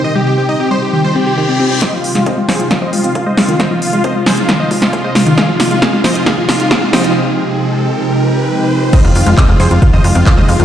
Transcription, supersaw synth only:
\new Staff \with { instrumentName = "Supersaw synth" } { \time 4/4 \key f \minor \tempo 4 = 135 ees''16 g'16 g'16 g'16 ees''16 g'16 c''16 g'16 g'16 c''16 g'16 g'16 g'16 g'16 g'16 g'16 | <c'' ees''>16 f'16 f'16 f'16 <c'' ees''>16 f'16 <aes' c''>16 f'16 f'16 <c'' ees''>16 f'16 f'16 f'16 <c'' ees''>16 f'16 f'16 | <c'' ees''>16 f'16 f'16 f'16 <c'' ees''>16 f'16 <aes' c''>16 f'16 f'16 <c'' ees''>16 f'16 f'16 f'16 <c'' ees''>16 f'16 f'16 | <aes' f''>16 f'16 f'16 f'16 <aes' f''>16 f'16 <c'' ees''>16 f'16 <aes' f''>16 f'16 f'16 f'16 <aes' f''>16 f'16 <c'' ees''>16 f'16 |
r1 | <c'' ees''>16 f'16 f'16 f'16 <c'' ees''>16 f'16 <aes' c''>16 f'16 f'16 <c'' ees''>16 f'16 f'16 f'16 <c'' ees''>16 f'16 f'16 | }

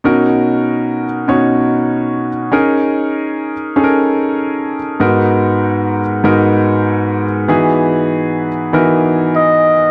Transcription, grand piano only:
\new Staff \with { instrumentName = "Grand piano" } { \time 4/4 \key b \major \tempo 4 = 97 <b, cis' dis' fis' ais'>4. r8 <b, cis' dis' fis' cis''>4. r8 | <cis' dis' gis' ais'>4. r8 <cis' dis' gis' a' ais'>4. r8 | <gis, b dis' fis' ais'>4. r8 <gis, b dis' fis' ais'>4. r8 | <e b dis' fis' gis'>4. r8 <e b dis' fis' ais'>4. r8 | }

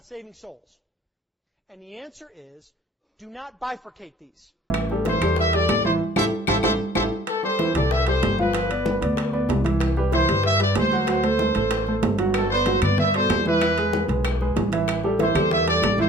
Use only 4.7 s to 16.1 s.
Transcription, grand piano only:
\new Staff \with { instrumentName = "Grand piano" } { \time 4/4 \key a \minor \tempo 4 = 189 <e e' e''>8 <g g' a'>8 <e e' e''>8 <g g' a'>4 <g g' a'>4 <e e' e''>8 | r8 <e' g' a'>8 r8 <e' g' a'>8 <e' g' a'>8 r8 <e' g' a'>8 r8 | r8 <g g' a'>8 <e e' e''>8 <g g' a'>4 <g g' a'>4 <f f' f''>8 | <f f' f''>8 <b b' d''>4 <b b' d''>4 <b b' d''>4 <e e' e''>8~ |
<e e' e''>8 <g g' b'>8 <e e' e''>8 <g g' b'>4 <g g' b'>4 <fis fis' fis''>8 | <fis fis' fis''>8 <a a' c''>4 <a a' c''>4 <a a' c''>4 <fis fis' fis''>8~ | <fis fis' fis''>8 <b b' d''>8 <fis fis' fis''>8 <b b' d''>4 <b, a' d''>4 <e e' e''>8 | <e e' e''>8 <gis gis' b'>4 <gis gis' b'>4 <gis gis' b'>4 <e e' e''>8~ |
<e e' e''>8 <g g' a'>8 <e e' e''>8 <g g' a'>4 <g g' a'>4 <e e' e''>8 | }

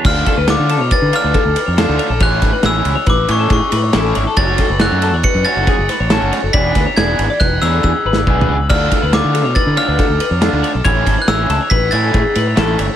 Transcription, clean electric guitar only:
\new Staff \with { instrumentName = "Clean electric guitar" } { \time 5/4 \key a \major \tempo 4 = 139 d''8 a'16 b'16 cis''8 a'16 cis''16 b'8 cis''16 b'16 a'8 b'16 cis''16 a'8 cis''16 a'16 | cis''8 a'16 b'16 cis''8 a'16 cis''16 b'8 cis''16 a'16 gis'8 b'16 cis''16 a'8 cis''16 a'16 | cis''8 a'16 b'16 cis''8 a'16 cis''16 b'8 cis''16 a'16 gis'8 b'16 cis''16 a'8 cis''16 a'16 | d''8 b'16 cis''16 d''8 b'16 d''16 b'8 cis''16 a'16 gis'8 b'16 d''16 b'8 d''16 b'16 |
d''8 a'16 b'16 cis''8 a'16 cis''16 b'8 cis''16 b'16 a'8 b'16 cis''16 a'8 cis''16 a'16 | cis''8 a'16 b'16 cis''8 a'16 cis''16 b'8 cis''16 a'16 gis'8 b'16 cis''16 a'8 cis''16 a'16 | }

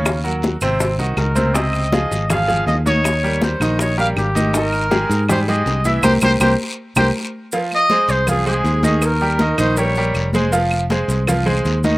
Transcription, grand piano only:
\new Staff \with { instrumentName = "Grand piano" } { \time 4/4 \key f \minor \tempo 4 = 160 <des des' des''>8 <ges ges' bes'>4 <c c' c''>4 <ees ees' ges'>4 <c c' c''>8 | <c c' c''>4 <f f' aes'>4 <f f' aes'>8 <f f' aes'>4 <ees ees' ees''>8~ | <ees ees' ees''>8 <g g' bes'>4 <ees ees' ees''>4 <g g' bes'>4 <ees ees' ees''>8 | <ees ees' ees''>4 <aes g' aes'>4 <g g' aes'>8 <aes g' aes'>4 <e e' e''>8 |
<g' bes' c''>8 <g' bes' c''>8 <g' bes' c''>8 r4 <g' bes' c''>8 r4 | <f f' f''>4 <aes aes' c''>4 <f f' f''>8 <aes aes' c''>4 <ees ees' ees''>8~ | <ees ees' ees''>8 <g g' bes'>8 <ees ees' ees''>8 <ees ees' ees''>8 <g g' bes'>8 <g g' bes'>4 <aes aes' c''>8 | <f f' f''>4 <aes aes' c''>4 <f f' f''>8 <aes aes' c''>4 <ees ees' ees''>8 | }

